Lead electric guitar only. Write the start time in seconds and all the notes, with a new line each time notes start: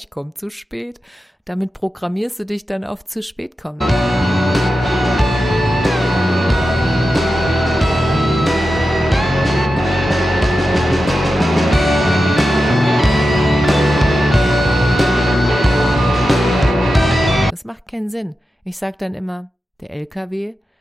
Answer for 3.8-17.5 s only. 3.88 F#5
4.86 F#5
5.18 A5
5.84 F#5
6.50 F#5
7.81 E5
8.47 B5
9.12 A5
11.72 F#5
12.37 A5
12.84 A5
12.99 B5
13.65 A5
14.32 F#5
14.98 F#5
16.95 G5
17.11 B5
17.27 D6
17.44 C#6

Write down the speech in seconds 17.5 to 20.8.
Das macht keinen Sinn. Ich sag dann immer, der LKW